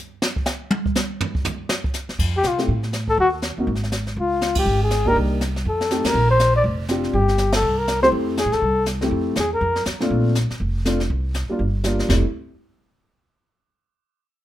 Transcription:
0.22 snare
0.36 kick
0.46 snare, hi-hat pedal
0.71 high tom
0.86 kick
0.95 snare, hi-hat pedal
1.21 floor tom
1.35 kick
1.45 floor tom, hi-hat pedal
1.69 snare
1.84 kick
1.94 snare, hi-hat pedal
2.09 muted upright bass stroke, snare
2.19 upright bass F2, brush sweep, kick, crash
2.37 flugelhorn G4
2.43 upright bass C3, snare, hi-hat pedal
2.47 flugelhorn F4
2.58 upright piano A3 C4 E4 G4, snare
2.68 upright bass A2, brush sweep, kick
2.83 snare
2.93 snare, hi-hat pedal
3.08 flugelhorn A4, kick
3.18 upright bass D#2, flugelhorn F#4, brush sweep, kick
3.42 snare, hi-hat pedal
3.57 upright bass D#2, upright piano A#3 C4 D#4 F#4
3.67 upright bass G#1, brush sweep, kick
3.75 snare
3.83 snare
3.92 snare, hi-hat pedal
4.07 snare
4.17 upright bass C#2, flugelhorn F4, brush sweep, kick
4.41 snare, hi-hat pedal
4.55 upright bass G#2, flugelhorn G4, kick, ride
4.66 upright bass G#1, brush sweep
4.83 flugelhorn G#4
4.90 snare, hi-hat pedal
5.06 upright piano A#3 D4 D#4 G4, flugelhorn A#4, kick
5.16 upright bass C2, brush sweep, kick
5.41 snare, hi-hat pedal
5.56 snare
5.65 upright bass F2, flugelhorn A4, brush sweep, kick
5.81 snare
5.90 upright piano A3 C4 D#4 G4, snare, hi-hat pedal
6.04 upright bass F2, flugelhorn A#4, snare, ride
6.14 upright bass A#1, brush sweep
6.31 flugelhorn C5
6.39 snare, hi-hat pedal
6.56 flugelhorn D5
6.64 upright bass F1, brush sweep, kick
6.88 upright piano C4 D4 F4 G4, snare, hi-hat pedal
7.04 snare
7.13 upright bass G1, flugelhorn G4, brush sweep, kick
7.28 snare
7.38 snare, hi-hat pedal
7.52 flugelhorn A4, snare, ride
7.62 upright bass C2, brush sweep
7.78 flugelhorn A#4
7.87 snare, hi-hat pedal
8.02 upright piano A3 C4 E4 G4, flugelhorn C5, snare
8.12 upright bass F2, brush sweep, kick
8.37 flugelhorn G#4, snare, hi-hat pedal
8.45 upright bass A2
8.52 upright bass E2, flugelhorn A4, snare
8.62 upright bass C2, brush sweep, kick
8.86 snare, hi-hat pedal
9.01 upright piano A3 C4 E4 G4, snare
9.11 upright bass F2, brush sweep, kick
9.36 upright bass E2, snare, hi-hat pedal
9.40 flugelhorn G#4
9.54 flugelhorn A#4
9.61 upright bass F2, brush sweep, kick
9.76 snare
9.85 upright bass F2, snare, hi-hat pedal
10.00 upright piano A#2 A3 C4 D4 F4, snare
10.10 upright bass A#1, brush sweep, kick
10.35 snare, hi-hat pedal
10.50 muted upright bass stroke, snare
10.60 upright bass F1, brush sweep, kick
10.85 upright piano A3 C4 D4 F4, snare, hi-hat pedal
11.00 snare
11.10 upright bass C2, brush sweep, kick
11.34 snare, hi-hat pedal
11.49 upright piano G3 A#3 D4 F4, muted upright bass stroke
11.59 upright bass G1, brush sweep, kick
11.84 upright piano G3 A#3 D4 F4, snare, hi-hat pedal
11.99 snare
12.09 upright bass F1, upright piano G3 A3 C4 E4, kick, snare, crash

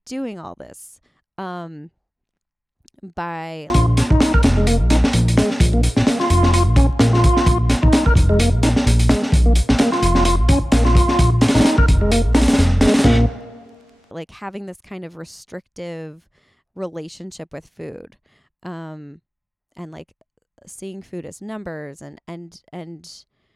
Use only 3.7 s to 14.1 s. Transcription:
Already playing: tonewheel organ F4
3.74 analog synth bass A#1, kick, closed hi-hat
3.97 snare, closed hi-hat
4.10 analog synth bass A#1, tonewheel organ D#4, kick
4.21 snare, closed hi-hat
4.34 tonewheel organ A#4, kick
4.43 analog synth bass F1, snare, closed hi-hat
4.57 tonewheel organ G#3
4.67 tonewheel organ A#3, closed hi-hat
4.80 analog synth bass A#1
4.90 tonewheel organ D#4, snare, closed hi-hat
5.03 analog synth bass A#1, snare
5.13 analog synth bass A#1, closed hi-hat
5.28 closed hi-hat
5.37 tonewheel organ G#3, snare, closed hi-hat
5.51 snare
5.60 analog synth bass A#1, kick, closed hi-hat
5.73 tonewheel organ A#3
5.83 closed hi-hat
5.96 analog synth bass A#1, snare
6.07 tonewheel organ A#3, snare, closed hi-hat
6.20 tonewheel organ F4, snare
6.30 analog synth bass F1, closed hi-hat
6.43 snare
6.53 tonewheel organ F4, closed hi-hat
6.67 analog synth bass A#1
6.76 tonewheel organ C#4, kick, closed hi-hat
6.90 analog synth bass A#1
6.99 analog synth bass A#1, tonewheel organ A#3, snare, closed hi-hat
7.13 tonewheel organ F4, snare
7.24 kick, closed hi-hat
7.36 snare
7.46 analog synth bass A#1, kick, closed hi-hat
7.69 snare, closed hi-hat
7.82 analog synth bass A#1, tonewheel organ D#4, kick
7.93 snare, closed hi-hat
8.06 tonewheel organ A#4, kick
8.15 analog synth bass F1, kick, closed hi-hat
8.29 tonewheel organ G#3
8.39 tonewheel organ A#3, closed hi-hat
8.52 analog synth bass A#1
8.63 tonewheel organ D#4, snare, closed hi-hat
8.76 analog synth bass A#1, snare
8.86 analog synth bass A#1, closed hi-hat
8.99 closed hi-hat
9.09 tonewheel organ G#3, snare, closed hi-hat
9.23 snare
9.32 analog synth bass A#1, kick, closed hi-hat
9.46 tonewheel organ A#3
9.55 closed hi-hat
9.69 analog synth bass A#1, snare
9.79 tonewheel organ A#3, snare, closed hi-hat
9.92 tonewheel organ F4, snare
10.02 analog synth bass F1, closed hi-hat
10.15 snare
10.25 tonewheel organ F4, closed hi-hat
10.38 analog synth bass A#1
10.48 tonewheel organ C#4, kick, closed hi-hat
10.62 analog synth bass A#1
10.72 analog synth bass A#1, tonewheel organ A#3, snare, closed hi-hat
10.85 tonewheel organ F4, snare
10.95 kick, closed hi-hat
11.08 snare
11.19 analog synth bass A#1, kick, closed hi-hat
11.41 snare, closed hi-hat
11.48 snare, closed hi-hat
11.54 analog synth bass A#1, tonewheel organ D#4, snare, closed hi-hat
11.60 snare, closed hi-hat
11.65 snare, closed hi-hat
11.78 tonewheel organ A#4, kick
11.88 analog synth bass F1, kick, closed hi-hat
12.01 tonewheel organ G#3
12.11 tonewheel organ A#3, closed hi-hat
12.24 analog synth bass A#1
12.35 tonewheel organ D#4, snare, closed hi-hat
12.41 snare, closed hi-hat
12.47 analog synth bass F1, snare, closed hi-hat
12.53 snare, closed hi-hat
12.58 analog synth bass F1, snare, closed hi-hat
12.81 tonewheel organ G#3, snare, closed hi-hat
12.87 snare, closed hi-hat
12.94 snare, closed hi-hat
12.99 snare, closed hi-hat
13.04 analog synth bass A#1, tonewheel organ A#3, kick, snare, crash

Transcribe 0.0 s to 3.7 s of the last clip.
doing all this um by